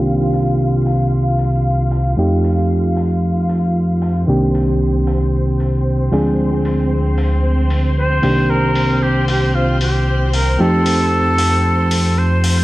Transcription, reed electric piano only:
Already playing: D#3 A#3 C4 D4 G4
2.17 F3 A3 C4 D#4 G4
4.27 D#3 A#3 C4 D4 G4
6.12 F3 G#3 C4 D4 G#4
8.22 D#3 A#3 C4 D4 G4
10.59 F3 A3 C4 D#4 G4

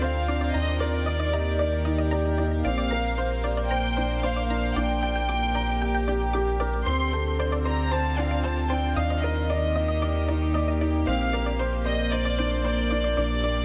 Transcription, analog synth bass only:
Already playing: D2
0.55 D#2
2.66 A#1
4.76 A#1
6.87 D2
8.97 D#2
11.08 A#1
13.18 A#1

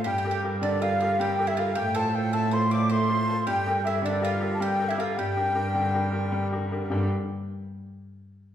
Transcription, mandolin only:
0.04 G4
0.18 G4
0.31 G4
0.63 D4
0.82 F4
1.01 F4
1.21 G4
1.47 E4
1.57 F4
1.75 G4
1.95 A4
2.33 A4
2.51 C5
2.71 D5
2.89 C5
3.47 G4
3.87 E4
4.06 D4
4.25 F4
4.62 G4
4.90 E4
5.00 F4
5.19 G4

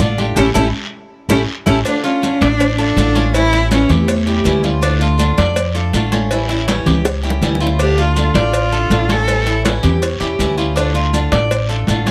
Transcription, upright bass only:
0.00 A1
0.36 A1
0.55 A1
1.29 A1
1.67 A1
2.41 A1
2.97 A1
3.89 E2
4.45 D2
5.38 F2
5.93 A1
6.86 C#2
7.41 D2
8.35 A1
8.90 A1
9.84 E2
10.21 E2
10.39 D2
11.32 A1
11.88 A1

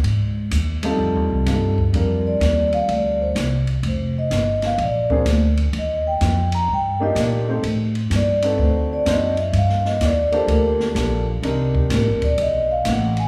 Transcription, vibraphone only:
1.97 A#4
2.27 D5
2.74 F5
2.92 D5
3.22 C5
3.88 C5
4.18 D#5
4.66 F5
4.83 D5
5.14 C5
5.78 D#5
6.07 G5
6.55 A#5
6.74 G5
7.03 D#5
8.16 D5
8.45 B4
8.63 C5
8.93 D5
9.10 D#5
9.40 E5
9.57 F5
9.86 D#5
10.04 D5
10.35 C5
10.52 A#4
10.82 G4
11.78 G4
11.94 A#4
12.24 D5
12.41 D#5
12.71 F5
13.20 G#5

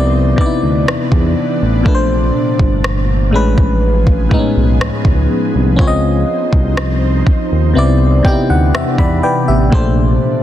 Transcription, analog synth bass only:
Already playing: C2
0.38 D2
0.63 D2
0.88 E2
1.12 E2
1.61 A1
1.86 A#1
2.60 G1
3.34 A1
4.31 B1
4.56 B1
4.81 C#2
5.05 C#2
5.54 C2
5.79 C#2
6.53 C2
7.27 D#2
7.52 D#2
7.76 C2
8.25 D2
8.50 D2
8.75 E2
8.99 E2
9.48 A1
9.73 A#1

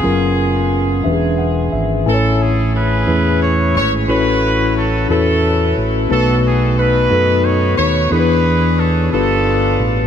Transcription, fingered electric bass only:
0.04 F#1
1.05 E1
1.73 G#1
2.07 A1
3.08 E2
3.75 G#1
4.08 A1
5.09 E2
5.78 A1
6.10 B1
7.11 F#2
7.79 D#2
8.11 E2
9.13 G1
9.80 A1

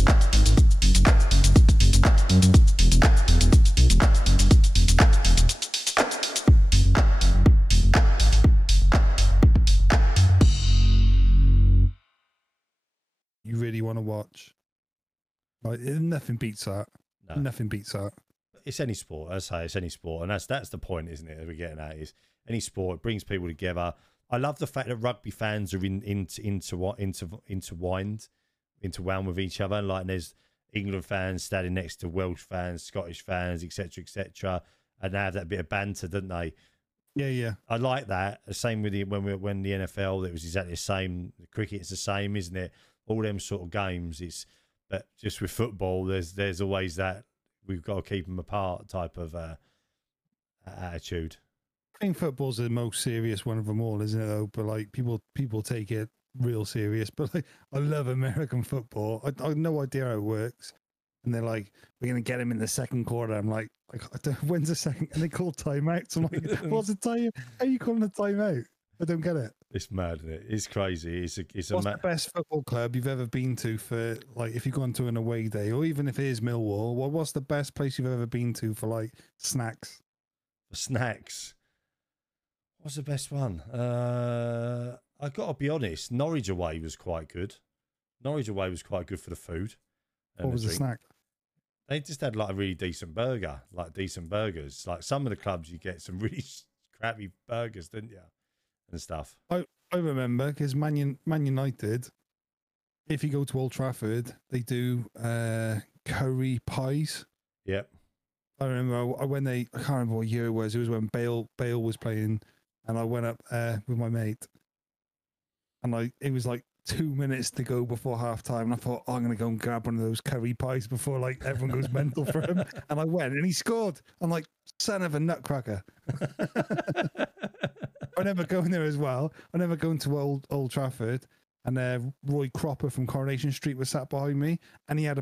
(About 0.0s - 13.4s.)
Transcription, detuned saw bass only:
0.33 G#1
0.46 G#1
0.82 F#1
0.95 F#1
1.31 F#1
1.44 F#1
1.80 F#1
1.93 F#1
2.30 F#2
2.42 F#2
2.79 E1
2.92 E1
3.28 E1
3.41 E1
3.77 B1
3.90 E1
4.26 F#1
4.39 F#1
4.75 E1
4.88 E1
5.25 E1
5.37 E1
6.72 F#1
6.85 F#1
7.21 F#1
7.34 F#1
7.71 E1
7.83 F#1
8.20 G#1
8.32 G#1
8.69 F#1
8.82 F#1
9.18 F#1
9.31 F#1
9.67 F#1
9.80 F#1
10.16 F#2
10.29 F#2
10.41 F#1

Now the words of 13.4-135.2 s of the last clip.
you really want to watch, like nothing beats that. No. Nothing beats that. it's any sport. As I say, it's any sport, and that's that's the point, isn't it? That we're getting at is any sport it brings people together. I love the fact that rugby fans are in into into what into intertwined, interwound with each other. Like there's England fans standing next to Welsh fans, Scottish fans, etc., etc., and they have that bit of banter, don't they? Yeah, yeah. I like that. The same with the when we when the NFL, it was exactly the same. The cricket is the same, isn't it? All them sort of games. It's but just with football, there's there's always that we've got to keep them apart type of uh, attitude. I think football's the most serious one of them all, isn't it? Though, but like people, people take it real serious. But like, I love American football. I, I have no idea how it works, and they're like, "We're gonna get him in the second quarter." I'm like, like I don't, when's the second? And they call timeouts. I'm like, what's the time? How are you calling a timeout? I don't get it. It's mad, isn't it? It's crazy. It's a it's a What's ma- the best football club you've ever been to for like if you've gone to an away day, or even if it is Millwall? What what's the best place you've ever been to for like snacks? snacks. What's the best one? Uh, I got to be honest. Norwich away was quite good. Norwich away was quite good for the food. What was the drink. snack? they just had like a really decent burger, like decent burgers. Like some of the clubs, you get some really crappy burgers, didn't you? And stuff. I I remember because Man, Man United, if you go to Old Trafford, they do uh, curry pies. Yep. I remember I- when they, I can't remember what year it was. It was when Bale Bale was playing, and I went up uh, with my mate, and I it was like two minutes to go before half time, and I thought oh, I'm gonna go and grab one of those curry pies before like everyone goes mental for him, and I went and he scored. I'm like son of a nutcracker. I never going there as well. I never going to Old Old Trafford. and uh, Roy Cropper from Coronation Street was sat behind me, and he had a